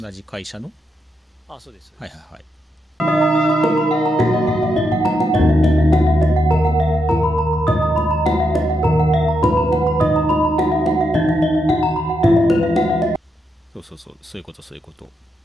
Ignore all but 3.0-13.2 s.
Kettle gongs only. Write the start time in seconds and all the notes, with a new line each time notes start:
Already playing: D#3
3.07 D#5
3.64 E4
4.19 A#2
4.77 E4
5.34 D#4
5.39 D#2
5.93 E4
7.09 E4
7.68 D#5
8.27 E4
8.85 D#3
9.42 E4
10.01 D#5
10.59 E4
11.15 E3
11.70 E4
12.24 E4
12.76 E4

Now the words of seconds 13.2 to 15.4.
そうそうそうそういうことそういうこと。